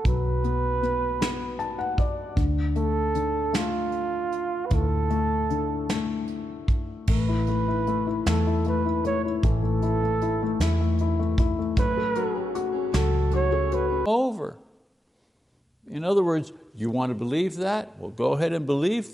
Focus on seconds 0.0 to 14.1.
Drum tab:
CC |------|------|------|x-----|
HH |xxxxxx|xxxxxx|xxxxxx|-xxxxx|
SD |---o--|---o--|---o--|---o--|
BD |o----o|o-----|o----o|o-----|

CC |------|------|
HH |xxxxxx|xxxxxx|
SD |---o--|---o--|
BD |o----o|o-----|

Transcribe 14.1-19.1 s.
over. In other words, you want to believe that? Well, go ahead and believe